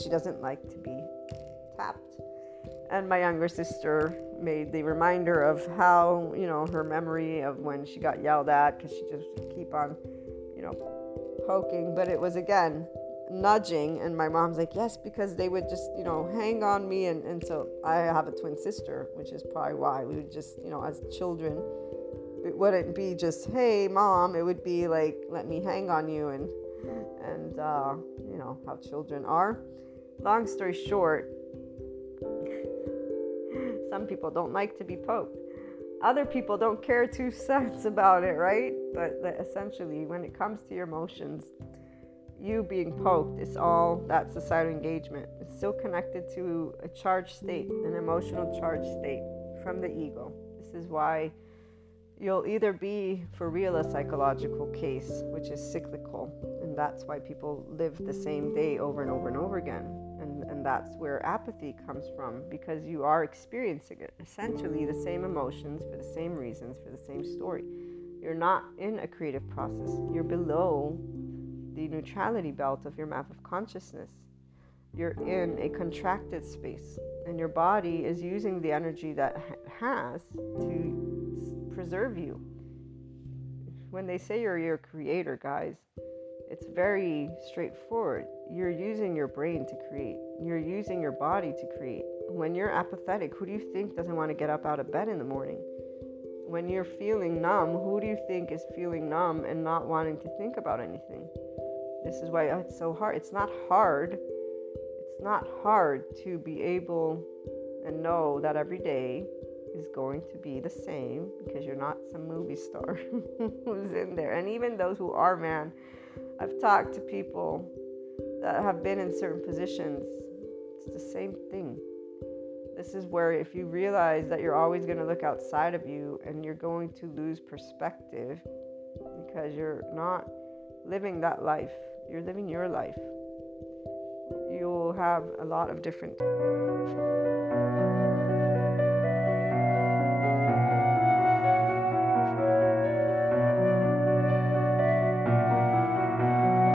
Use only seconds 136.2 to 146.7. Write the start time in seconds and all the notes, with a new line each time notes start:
Already playing: B2 D4 F#4 B4 C#5
136.40 D4
136.68 F#4
136.98 D4 D5
137.25 B4
137.51 B2
137.78 F#3
138.04 D4
138.28 F#4
138.54 B4
138.78 D5
139.03 B4 E5
139.26 F#4
139.51 B2 F5
139.75 B3
140.00 C#4
140.23 G#4
140.47 A#2 F#5
140.70 A#3
140.96 E4
141.18 F#4
141.44 C#5
141.68 F#4
141.92 E4
142.15 A#3
142.38 E4 C#5
142.61 F#4
142.84 C#5 D5
143.08 F#4
143.31 B2
143.57 F#3
143.82 D4
144.06 F#4
144.29 D5
144.54 F#4
144.79 D5 E5
145.02 F#4
145.25 A#2 F#5
145.50 A#3
145.73 E4
145.96 F#4
146.19 B2 F#5
146.43 F#3
146.67 D4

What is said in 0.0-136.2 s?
she doesn't like to be tapped. And my younger sister made the reminder of how, you know, her memory of when she got yelled at because she just keep on, you know, poking. But it was again nudging. And my mom's like, Yes, because they would just, you know, hang on me. And, and so I have a twin sister, which is probably why we would just, you know, as children, it wouldn't be just hey mom it would be like let me hang on you and and uh, you know how children are long story short some people don't like to be poked other people don't care two cents about it right but essentially when it comes to your emotions you being poked is all that societal engagement it's still connected to a charged state an emotional charged state from the ego this is why you'll either be for real a psychological case, which is cyclical, and that's why people live the same day over and over and over again. And, and that's where apathy comes from because you are experiencing it, essentially the same emotions for the same reasons, for the same story. You're not in a creative process, you're below the neutrality belt of your map of consciousness. You're in a contracted space, and your body is using the energy that it has to preserve you. When they say you're your creator, guys, it's very straightforward. You're using your brain to create, you're using your body to create. When you're apathetic, who do you think doesn't want to get up out of bed in the morning? When you're feeling numb, who do you think is feeling numb and not wanting to think about anything? This is why oh, it's so hard. It's not hard. It's not hard to be able and know that every day is going to be the same because you're not some movie star who's in there. And even those who are, man, I've talked to people that have been in certain positions. It's the same thing. This is where if you realize that you're always going to look outside of you and you're going to lose perspective because you're not living that life, you're living your life. You'll have a lot of different